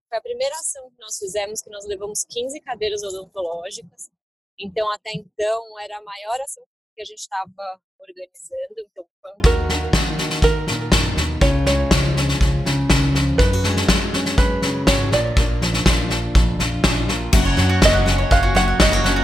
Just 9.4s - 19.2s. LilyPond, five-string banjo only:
\new Staff \with { instrumentName = "Five-string banjo" } { \time 4/4 \key ges \major \tempo 4 = 122 bes'2 bes'2 | des''8 des''4. r2 | ces''2 ces''4 des''8 d''8~ | d''2. r4 |
r4 ees''4 f''8 ges''8 ees''4 | }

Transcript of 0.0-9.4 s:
Foi a primeira ação que nós fizemos, que nós levamos 15 cadeiras odontológicas. Então, até então, era a maior ação que a gente estava organizando, então foi um